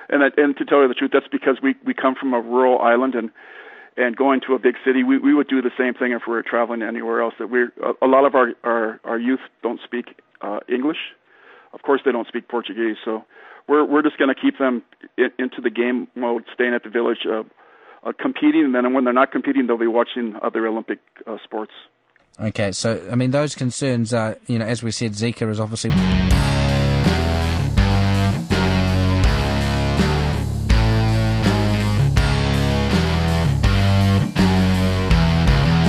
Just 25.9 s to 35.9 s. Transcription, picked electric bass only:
25.95 26.29 F#1 medium
26.31 27.00 C#1 medium
27.05 27.56 E1 medium
27.59 27.76 C#1 medium
27.77 28.29 G1 loud
28.32 muted picked electric bass stroke soft
28.50 29.20 F#1 loud
29.24 29.93 C#1 medium
29.96 30.31 D1 medium
30.32 30.67 C#1 medium
30.70 31.40 A1 loud
31.41 31.94 G#1 loud
31.97 32.15 C#1 medium
32.17 32.86 C#1 loud
32.91 33.42 E1 loud
33.46 33.63 C#1 medium
33.65 34.15 G1 loud
34.21 muted picked electric bass stroke soft
34.38 35.07 F#1 loud
35.11 35.45 E1 medium
35.48 35.65 C#1 medium
35.66 35.89 E1 loud

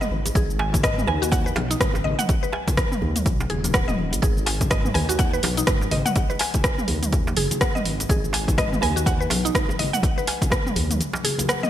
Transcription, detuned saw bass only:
0.11 0.30 G#1 medium
0.35 1.04 G#1 loud
1.08 1.52 D#2 medium
1.56 1.76 B1 medium
1.80 2.00 G#1 loud
2.05 2.16 G#1 medium
3.02 3.25 D#2 medium
3.26 3.45 B1 medium
3.50 4.14 D#1 medium
4.13 4.20 G#1 loud
4.23 4.91 G#1 loud
4.95 5.39 D#2 medium
5.43 5.63 B1 medium
5.67 5.87 G#1 loud
5.91 6.02 G#1 medium
6.89 7.33 D#2 medium
7.37 7.48 F#1 loud
7.85 8.05 G#1 medium
8.09 8.78 G#1 loud
8.82 9.27 D#2 medium
9.31 9.50 B1 medium
9.55 9.74 G#1 loud
9.79 9.90 G#1 medium
10.76 11.00 D#2 medium

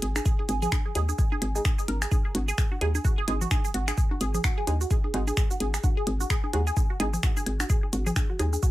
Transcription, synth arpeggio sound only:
0.02 0.08 G#4 medium
0.16 0.20 G#4 medium
0.25 0.31 G#4 loud
0.39 0.43 G#4 medium
0.49 0.54 G#4 medium
0.62 0.66 G#4 loud
0.72 0.78 G#4 medium
0.86 0.90 G#4 medium
0.95 1.01 G#4 loud
1.09 1.13 G#4 medium
1.18 1.24 G#4 medium
1.32 1.36 G#4 loud
1.42 1.46 G#4 medium
1.65 1.69 G#4 medium
1.79 1.81 G#4 medium
1.88 1.94 A#4 medium
2.02 2.06 G#4 medium
2.11 2.17 G#4 loud
2.25 2.29 G#4 medium
2.35 2.39 F#4 medium
2.48 2.52 G#4 loud
2.58 2.64 G#4 medium
2.72 2.74 F#4 medium
2.81 2.87 G#4 loud
2.95 2.99 G#4 medium
3.04 3.08 F#4 medium
3.18 3.22 G#4 loud
3.28 3.34 G#4 medium
3.41 3.44 F#4 medium
3.51 3.57 G#4 loud
3.65 3.69 G#4 medium
3.74 3.78 F#4 medium
3.88 3.92 G#4 loud
3.98 4.03 G#4 medium
4.11 4.14 F#4 medium
4.21 4.27 G#4 loud
4.34 4.38 G#4 medium
4.44 4.48 F#4 medium
4.58 4.62 G#4 loud
4.67 4.73 G#4 medium
4.81 4.84 F#4 medium
4.91 4.96 G#4 loud
5.04 5.08 G#4 medium
5.14 5.18 F#4 medium
5.27 5.32 G#4 loud
5.37 5.43 G#4 medium
5.51 5.53 F#4 medium
5.60 5.66 G#4 loud
5.74 5.78 G#4 medium
5.84 5.87 F#4 medium
5.97 6.01 G#4 loud
6.07 6.13 G#4 medium
6.20 6.23 F#4 medium
6.30 6.36 G#4 loud
6.44 6.48 G#4 medium
6.53 6.57 F#4 medium
6.67 6.71 G#4 loud
6.77 6.82 G#4 medium
6.90 6.93 F#4 medium
7.00 7.06 G#4 loud
7.13 7.18 G#4 medium
7.23 7.27 F#4 medium
7.37 7.41 G#4 loud
7.46 7.52 G#4 medium
7.60 7.63 F#4 medium
7.70 7.75 G#4 loud
7.83 7.87 G#4 medium
7.93 7.97 F#4 medium
8.06 8.11 G#4 loud
8.16 8.22 G#4 medium
8.30 8.32 F#4 medium
8.39 8.45 G#4 loud
8.53 8.57 G#4 medium
8.63 8.66 F#4 medium

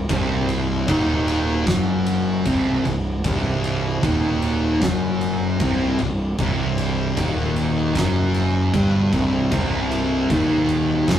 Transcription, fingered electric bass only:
0.09 0.84 C1 loud
0.88 1.63 D#1 medium
1.67 2.42 F#1 medium
2.45 2.82 C1 medium
2.85 3.21 C1 medium
3.25 3.99 C1 medium
4.03 4.77 D#1 medium
4.82 5.56 F#1 loud
5.60 5.97 C1 medium
5.99 6.36 C1 medium
6.39 7.13 C1 medium
7.17 7.91 D#1 medium
7.96 8.70 F#1 loud
8.74 9.10 G1 medium
9.13 9.49 C1 medium
9.52 10.26 C1 medium
10.30 11.04 D#1 medium
11.08 11.19 F#1 medium

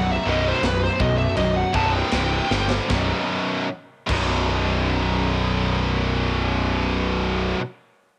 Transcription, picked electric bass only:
0.00 0.17 B0 loud
0.27 0.52 B0 medium
0.63 0.89 B0 medium
1.00 1.26 B1 medium
1.37 1.63 B0 medium
1.74 2.01 B0 medium
2.13 2.40 C1 medium
2.51 2.79 G1 medium
2.90 3.12 B0 medium
4.09 7.53 B0 loud

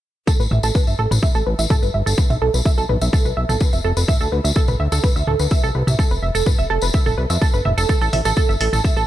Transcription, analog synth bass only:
0.40 0.47 A1 medium
0.51 0.59 A1 medium
0.64 0.71 A1 medium
0.87 0.95 G1 medium
0.99 1.07 A1 medium
1.11 1.19 A1 medium
1.35 1.43 A1 medium
1.47 1.55 A1 medium
1.59 1.66 A1 medium
1.83 1.90 G1 medium
1.94 2.02 G1 medium
2.07 2.14 G1 medium
2.30 2.38 B1 medium
2.42 2.50 B1 medium
2.54 2.62 B1 medium
2.78 2.85 B1 medium
2.89 2.97 B1 medium
3.02 3.09 B1 medium
3.25 3.33 B1 medium
3.37 3.45 B1 medium
3.49 3.57 B1 medium
3.73 3.81 F1 medium
3.85 3.93 F1 loud
3.97 4.04 F1 medium
4.21 4.28 D2 medium
4.32 4.40 D2 medium
4.44 4.52 D2 medium
4.68 4.76 C2 medium
4.80 4.88 D2 medium
4.92 5.00 D2 medium
5.16 5.24 D2 medium
5.27 5.36 D2 medium
5.40 5.47 D2 medium
5.64 5.71 C2 medium
5.75 5.83 C2 loud
5.87 5.95 C2 medium
6.11 6.19 F1 medium
6.23 6.31 F1 medium
6.35 6.43 F1 medium
6.59 6.66 F1 medium
6.70 6.78 F1 loud
6.83 6.90 F1 medium
7.06 7.14 F1 medium
7.18 7.26 C2 medium
7.30 7.38 F2 medium
7.54 7.61 G1 medium
7.65 7.74 F1 medium
7.78 7.85 F1 medium
8.02 8.09 A1 medium
8.13 8.21 A1 medium
8.25 8.33 A1 medium
8.49 8.57 G1 medium
8.61 8.69 A1 loud
8.73 8.81 A1 medium
8.97 9.04 A1 medium

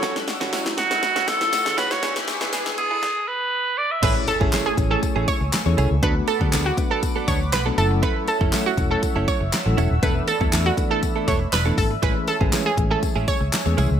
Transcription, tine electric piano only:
0.00 0.28 F#3 medium
0.00 0.28 C#4 medium
0.00 0.28 E4 medium
0.00 0.28 A4 medium
0.41 1.04 F#3 medium
0.41 1.04 C#4 medium
0.41 1.04 E4 medium
0.41 1.04 F#4 loud
1.28 1.55 F#3 medium
1.28 1.55 C#4 medium
1.28 1.55 E4 medium
1.28 1.55 A4 medium
1.66 1.93 F#3 medium
1.66 1.93 C#4 medium
1.66 1.93 E4 medium
1.66 1.93 G#4 medium
2.02 2.30 G#3 medium
2.02 2.30 D4 medium
2.02 2.30 E4 medium
2.02 2.30 B4 medium
2.41 3.03 G#3 medium
2.41 3.03 D4 medium
2.41 3.03 E4 medium
2.41 3.03 B4 loud
4.02 4.30 A3 medium
4.02 4.30 C#4 medium
4.02 4.30 E4 medium
4.02 4.30 G#4 medium
4.02 4.30 C#5 medium
4.41 4.68 A3 medium
4.41 4.68 C#4 medium
4.41 4.68 E4 medium
4.41 4.68 G#4 medium
4.41 4.68 C#5 medium
4.77 5.42 A3 medium
4.77 5.42 C#4 medium
4.77 5.42 E4 medium
4.77 5.42 G#4 medium
4.77 5.42 C#5 medium
5.66 5.93 A3 medium
5.66 5.93 C#4 medium
5.66 5.93 E4 medium
5.66 5.93 G#4 medium
5.66 5.93 C#5 medium
6.03 6.30 A3 medium
6.03 6.30 B3 medium
6.03 6.30 D4 medium
6.03 6.30 F#4 medium
6.03 6.30 B4 medium
6.41 6.68 A3 medium
6.41 6.68 B3 medium
6.41 6.68 D4 medium
6.41 6.68 F#4 medium
6.41 6.68 G#4 medium
6.78 7.42 A3 medium
6.78 7.42 B3 medium
6.78 7.42 D4 medium
6.78 7.42 F#4 medium
6.78 7.42 B4 medium
7.66 7.76 A3 medium
7.66 7.78 B3 medium
7.66 7.78 D4 medium
7.66 7.78 F#4 medium
7.66 7.77 A4 medium
7.78 8.28 F#3 medium
7.78 8.28 A3 medium
7.78 8.28 C#4 medium
7.78 8.28 E4 medium
7.78 8.28 A4 medium
8.41 8.68 F#3 medium
8.41 8.68 A3 medium
8.41 8.68 C#4 medium
8.41 8.68 E4 medium
8.41 8.68 A4 medium
8.78 9.42 F#3 medium
8.78 9.42 A3 medium
8.78 9.42 C#4 medium
8.78 9.42 E4 medium
8.78 9.42 A4 medium
9.66 9.93 F#3 medium
9.66 9.93 A3 medium
9.66 9.93 C#4 medium
9.66 9.93 E4 medium
9.66 9.93 A4 medium
10.03 10.30 E3 medium
10.03 10.30 A3 medium
10.03 10.30 B3 medium
10.03 10.30 D4 medium
10.03 10.30 A4 medium
10.41 10.68 E3 medium
10.41 10.68 A3 medium
10.41 10.68 B3 medium
10.41 10.68 D4 medium
10.41 10.68 A4 medium
10.77 11.42 E3 medium
10.77 11.42 A3 medium
10.77 11.42 B3 medium
10.77 11.42 D4 medium
10.77 11.42 A4 medium
11.66 11.93 E3 medium
11.66 11.93 A3 medium
11.66 11.93 B3 medium
11.66 11.93 D4 medium
11.66 11.93 A4 medium
12.03 12.30 E3 medium
12.03 12.30 G#3 medium
12.03 12.30 A3 medium
12.03 12.30 C#4 medium
12.03 12.30 G#4 medium
12.41 12.68 E3 medium
12.41 12.68 G#3 medium
12.41 12.68 A3 medium
12.41 12.68 C#4 medium
12.41 12.68 B4 medium
12.77 13.42 E3 medium
12.77 13.42 G#3 medium
12.77 13.42 A3 medium
12.77 13.42 C#4 medium
12.77 13.42 G#4 medium
13.66 13.93 E3 medium
13.66 13.93 G#3 medium
13.66 13.93 A3 medium
13.66 13.93 C#4 medium
13.66 13.93 G#4 medium

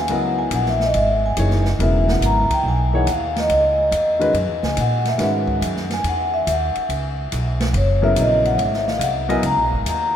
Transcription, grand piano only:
0.10 0.75 F#3 medium
0.10 0.75 B3 medium
0.10 0.75 E4 medium
0.10 0.75 A#4 medium
0.10 0.76 D#5 medium
1.37 1.63 E3 medium
1.37 1.63 A#3 medium
1.37 1.63 D#4 medium
1.37 1.64 G#4 medium
1.37 1.64 C#5 medium
1.79 2.45 C#3 medium
1.79 2.45 F#3 medium
1.79 2.45 B3 medium
1.79 2.46 E4 medium
1.79 2.45 A#4 medium
2.93 3.05 E3 medium
2.93 3.06 A#3 medium
2.93 3.06 D#4 medium
2.93 3.06 G#4 medium
2.93 3.06 C#5 medium
4.19 4.32 D#3 medium
4.19 4.33 G#3 medium
4.19 4.33 C#4 medium
4.19 4.33 F#4 medium
4.19 4.33 B4 medium
5.18 5.84 D#3 medium
5.18 5.84 G#3 medium
5.18 5.84 C#4 medium
5.18 5.85 F#4 medium
5.18 5.85 B4 medium
8.02 8.55 C#3 medium
8.02 8.56 F#3 medium
8.02 8.56 B3 medium
8.02 8.56 E4 medium
8.02 8.56 A#4 medium
9.29 9.42 F#3 medium
9.29 9.41 B3 medium
9.29 9.42 E4 medium
9.29 9.42 A#4 medium
9.29 9.42 D#5 loud

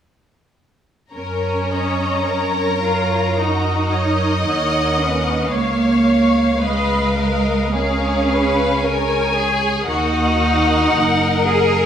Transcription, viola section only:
1.13 1.66 A#4 soft
1.13 2.23 C#5 soft
1.69 2.26 D#5 soft
2.25 4.41 A#4 soft
2.25 2.80 C#5 soft
2.81 3.36 C#5 soft
3.37 3.92 D#5 soft
3.92 4.43 C#5 soft
4.44 5.50 A#4 soft
4.44 4.97 C#5 soft
4.98 5.52 B4 soft
5.51 6.03 C#5 soft
6.04 6.58 C#5 soft
6.59 7.74 B4 soft
6.59 7.15 D#5 medium
7.16 7.73 D#5 soft
7.73 8.29 A#4 soft
7.73 8.81 C#5 soft
8.29 8.81 G#4 soft
8.82 9.86 G#4 soft
8.82 9.85 C#5 soft
9.87 11.86 A#4 soft
9.87 11.86 D#5 soft

